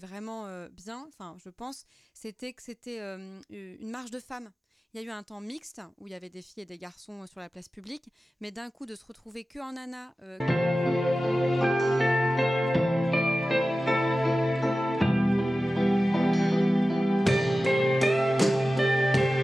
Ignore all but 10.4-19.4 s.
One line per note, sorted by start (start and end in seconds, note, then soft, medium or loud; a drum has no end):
10.40 14.96 C3 medium
10.40 14.96 A3 medium
10.40 10.56 E4 soft
10.40 11.61 A4 medium
10.47 12.70 A1 medium
10.47 10.74 A3 medium
10.47 10.85 C4 medium
10.47 10.74 C4 medium
10.47 12.72 F4 medium
10.47 10.74 F4 medium
10.47 11.66 C5 medium
10.86 11.12 A3 medium
10.86 12.74 C4 soft
10.86 11.12 C4 medium
10.86 11.12 F4 medium
11.23 11.50 A3 medium
11.23 11.50 C4 medium
11.23 11.98 F4 soft
11.23 11.50 F4 medium
11.61 11.87 A3 medium
11.61 11.87 C4 medium
11.61 11.88 F4 medium
11.61 11.80 G4 medium
11.61 12.00 G4 medium
11.80 12.36 A4 soft
11.99 12.25 A3 medium
11.99 12.25 C4 medium
11.99 12.82 F4 soft
11.99 12.25 F4 medium
11.99 12.35 A4 medium
12.37 12.63 A3 medium
12.37 12.63 C4 medium
12.37 12.63 F4 medium
12.37 13.87 A4 medium
12.37 13.09 C5 medium
12.74 14.97 A1 medium
12.74 13.01 A3 medium
12.74 13.11 C4 medium
12.74 13.01 C4 medium
12.74 14.98 E4 medium
12.74 13.01 E4 medium
13.12 13.38 A3 medium
13.12 15.08 C4 soft
13.12 13.38 C4 medium
13.12 13.39 E4 medium
13.12 13.52 D5 medium
13.50 13.76 A3 medium
13.50 13.76 C4 medium
13.50 14.24 E4 soft
13.50 13.76 E4 medium
13.50 13.61 C5 medium
13.87 14.13 A3 medium
13.87 14.13 C4 medium
13.87 14.14 E4 medium
13.87 14.61 A4 medium
13.87 15.02 A4 medium
14.25 14.51 A3 medium
14.25 14.51 C4 medium
14.25 16.14 E4 soft
14.25 14.51 E4 medium
14.63 14.89 A3 medium
14.63 14.89 C4 medium
14.63 14.89 E4 medium
14.63 15.08 A4 medium
15.00 17.23 E1 medium
15.00 17.24 E3 medium
15.00 15.38 G3 medium
15.00 15.27 G3 medium
15.00 17.24 B3 medium
15.00 15.27 B3 medium
15.00 15.27 E4 medium
15.00 17.24 G4 medium
15.00 16.48 G4 medium
15.38 15.64 G3 medium
15.38 17.85 G3 medium
15.38 15.64 B3 soft
15.38 15.64 E4 medium
15.76 16.02 G3 medium
15.76 16.02 B3 medium
15.76 16.51 B3 soft
15.76 16.02 E4 medium
16.14 16.40 G3 medium
16.14 16.40 B3 medium
16.14 16.33 D4 medium
16.14 16.40 E4 medium
16.33 16.89 E4 soft
16.52 16.77 G3 medium
16.52 17.34 B3 soft
16.52 16.78 B3 soft
16.52 16.78 E4 medium
16.89 17.15 G3 medium
16.89 17.15 B3 soft
16.89 17.85 E4 soft
16.89 17.15 E4 medium
17.25 19.43 A1 medium
17.25 19.43 C3 medium
17.25 19.43 A3 medium
17.25 17.52 A3 medium
17.25 17.52 C4 medium
17.25 19.43 G4 medium
17.25 17.52 G4 medium
17.25 17.38 D5 medium
17.25 kick loud
17.25 crash medium
17.63 17.90 A3 medium
17.63 17.90 C4 medium
17.63 17.90 G4 medium
17.63 18.04 C5 medium
17.63 ride soft
18.01 18.27 A3 medium
18.01 18.27 C4 medium
18.01 18.28 G4 medium
18.01 18.80 E5 loud
18.01 ride medium
18.39 18.65 A3 medium
18.39 18.65 C4 medium
18.39 18.65 G4 medium
18.39 snare loud
18.39 ride medium
18.76 19.03 A3 medium
18.76 19.03 C4 medium
18.76 19.03 G4 medium
18.76 19.17 D5 medium
18.76 ride soft
19.14 19.40 A3 medium
19.14 19.40 C4 medium
19.14 19.40 G4 medium
19.14 19.43 C5 loud
19.14 kick medium
19.14 ride medium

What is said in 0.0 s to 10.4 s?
vraiment bien, enfin je pense, c'était que c'était une marche de femmes Il y a eu un temps mixte où il y avait des filles et des garçons sur la place publique, mais d'un coup de se retrouver que en nana, euh,